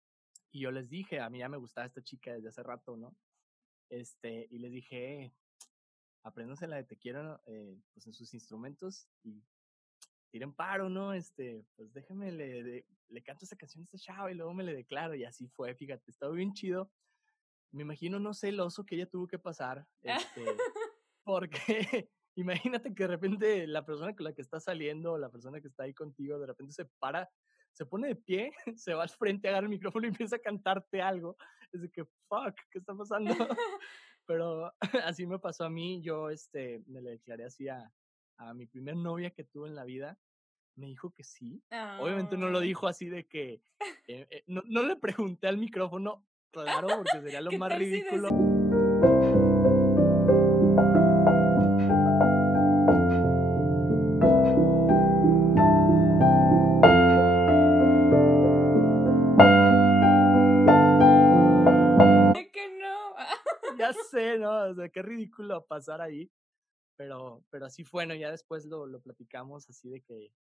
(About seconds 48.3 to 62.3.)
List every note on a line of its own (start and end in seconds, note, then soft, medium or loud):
48.30 48.99 D#2 soft
48.30 49.03 A#2 soft
48.30 49.03 D3 soft
48.30 48.39 G3 soft
48.30 48.99 A#3 soft
48.30 49.04 G4 soft
48.30 49.03 C5 soft
48.30 49.03 D5 medium
48.30 49.04 D#5 medium
48.30 48.74 G5 medium
48.39 49.00 G3 soft
48.72 49.04 A#4 medium
49.01 51.54 C2 soft
49.01 50.25 E4 soft
49.01 49.32 C5 medium
49.32 50.58 G2 soft
49.32 49.66 B4 medium
49.65 50.90 C3 soft
49.65 49.94 C5 medium
49.97 50.93 E3 soft
49.97 50.30 D5 medium
50.28 51.54 G4 soft
50.28 50.79 C5 medium
50.62 51.55 G3 soft
50.78 50.93 F5 medium
50.95 51.56 E3 soft
50.95 51.24 E5 medium
51.27 52.53 B4 soft
51.27 51.87 F5 medium
51.57 52.85 G2 soft
51.89 52.87 D3 soft
51.89 52.05 G5 medium
52.06 52.23 E5 soft
52.21 52.87 B3 soft
52.21 52.53 F5 medium
52.54 52.89 D4 soft
52.54 52.90 G5 medium
52.88 54.20 F2 soft
52.88 54.19 A4 soft
52.88 53.86 F5 medium
53.24 54.21 C3 soft
53.57 54.22 D3 soft
53.90 54.22 A3 soft
54.21 56.81 C2 medium
54.21 55.52 B4 soft
54.21 54.85 E5 medium
54.57 55.22 E3 soft
54.89 56.18 G3 soft
54.89 55.52 G5 medium
55.23 55.87 E3 soft
55.55 56.81 G2 soft
55.55 56.82 E5 medium
55.55 56.18 A5 medium
55.89 56.50 E3 soft
56.20 56.83 C3 soft
56.20 56.87 G5 medium
56.51 56.83 E3 soft
56.83 59.34 F2 medium
56.83 58.08 A4 medium
56.83 57.50 F5 medium
57.16 57.78 C4 soft
57.47 58.71 D4 soft
57.47 58.08 E5 medium
57.80 58.41 C4 soft
58.11 59.35 C3 soft
58.11 59.35 A4 soft
58.11 59.03 D5 medium
58.43 59.04 C4 soft
58.75 59.37 A3 medium
59.06 59.37 C4 medium
59.38 61.93 G2 medium
59.38 60.63 B4 medium
59.38 60.05 F5 medium
59.70 60.32 B3 soft
60.02 61.28 D4 soft
60.02 60.62 G5 medium
60.34 60.97 B3 soft
60.66 61.93 D3 soft
60.66 61.65 F5 medium
60.66 60.97 A5 medium
60.99 61.64 B3 soft
60.99 61.67 G5 medium
61.32 62.35 F3 medium
61.65 62.27 B3 soft
61.65 61.98 F5 medium
61.97 62.35 G2 medium
61.97 62.35 B4 medium
61.97 62.35 F5 medium
62.29 62.35 B3 soft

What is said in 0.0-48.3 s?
Y yo les dije, a mí ya me gustaba esta chica desde hace rato, ¿no? Este, y les dije, eh, apréndanse la de Te Quiero, eh, pues en sus instrumentos y tiren paro, ¿no? Este, pues déjenme, le, le canto esa canción a este chavo y luego me le declaro y así fue, fíjate, estaba bien chido. Me imagino, no sé, el oso que ella tuvo que pasar, este, porque imagínate que de repente la persona con la que está saliendo, la persona que está ahí contigo, de repente se para, se pone de pie, se va al frente, agarra el micrófono y empieza a cantarte algo. Es de que, fuck, ¿qué está pasando? Pero así me pasó a mí, yo este, me le declaré así a, a mi primer novia que tuve en la vida, me dijo que sí. Obviamente no lo dijo así de que, eh, eh, no, no, le pregunté al micrófono, claro, porque sería lo más ridículo.